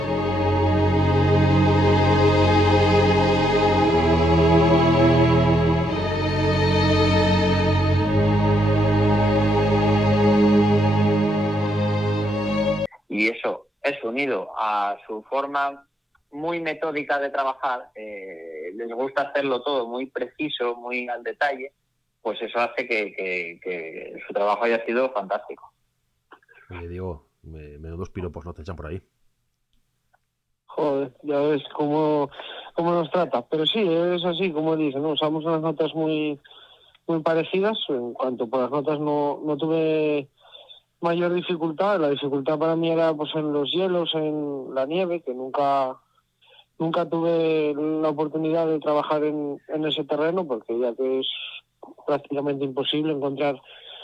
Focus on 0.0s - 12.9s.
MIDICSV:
0, 0, Header, 1, 6, 480
1, 0, Start_track
1, 0, Tempo, 500000
1, 12343, End_track
2, 0, Start_track
2, 0, Title_t, "Violin section"
2, 0, Program_c, 0, 48
2, 0, Note_on_c, 0, 73, 53
2, 936, Note_off_c, 0, 73, 0
2, 976, Note_on_c, 0, 72, 55
2, 3760, Note_on_c, 0, 73, 56
2, 3763, Note_off_c, 0, 72, 0
2, 5685, Note_on_c, 0, 75, 56
2, 5690, Note_off_c, 0, 73, 0
2, 7741, Note_on_c, 0, 73, 49
2, 7756, Note_off_c, 0, 75, 0
2, 11156, Note_on_c, 0, 72, 47
2, 11162, Note_off_c, 0, 73, 0
2, 11778, Note_off_c, 0, 72, 0
2, 11779, Note_on_c, 0, 73, 67
2, 12343, Note_off_c, 0, 73, 0
2, 12343, End_track
3, 0, Start_track
3, 0, Title_t, "Violin section"
3, 0, Program_c, 1, 48
3, 31, Note_on_c, 1, 68, 63
3, 5682, Note_off_c, 1, 68, 0
3, 5693, Note_on_c, 1, 69, 53
3, 7760, Note_off_c, 1, 69, 0
3, 7762, Note_on_c, 1, 68, 47
3, 12169, Note_off_c, 1, 68, 0
3, 12343, End_track
4, 0, Start_track
4, 0, Title_t, "Viola section"
4, 0, Program_c, 2, 48
4, 58, Note_on_c, 2, 63, 58
4, 3728, Note_off_c, 2, 63, 0
4, 3767, Note_on_c, 2, 64, 63
4, 5694, Note_off_c, 2, 64, 0
4, 5698, Note_on_c, 2, 63, 49
4, 12172, Note_off_c, 2, 63, 0
4, 12343, End_track
5, 0, Start_track
5, 0, Title_t, "Cello section"
5, 0, Program_c, 3, 48
5, 49, Note_on_c, 3, 42, 59
5, 3723, Note_off_c, 3, 42, 0
5, 3757, Note_on_c, 3, 40, 72
5, 5650, Note_off_c, 3, 40, 0
5, 5682, Note_on_c, 3, 42, 53
5, 7716, Note_off_c, 3, 42, 0
5, 7753, Note_on_c, 3, 44, 56
5, 12126, Note_off_c, 3, 44, 0
5, 12343, End_track
6, 0, Start_track
6, 0, Title_t, "Double bass section"
6, 0, Program_c, 4, 48
6, 50, Note_on_c, 4, 30, 64
6, 3724, Note_off_c, 4, 30, 0
6, 3774, Note_on_c, 4, 28, 62
6, 5659, Note_off_c, 4, 28, 0
6, 5693, Note_on_c, 4, 30, 59
6, 7722, Note_off_c, 4, 30, 0
6, 7762, Note_on_c, 4, 32, 46
6, 12131, Note_off_c, 4, 32, 0
6, 12343, End_track
0, 0, End_of_file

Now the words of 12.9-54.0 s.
y eso es unido a su forma muy metódica de trabajar, eh, les gusta hacerlo todo muy preciso, muy al detalle, pues eso hace que, su trabajo haya sido fantástico. Oye, Diego, menudos piropos no te echan por ahí. Joder, ya ves cómo, cómo nos trata. Pero sí, es así, como dicen, ¿no? usamos unas notas muy muy parecidas. En cuanto por las notas no, no tuve mayor dificultad. La dificultad para mí era pues en los hielos, en la nieve, que nunca nunca tuve la oportunidad de trabajar en, en ese terreno, porque ya que es prácticamente imposible encontrar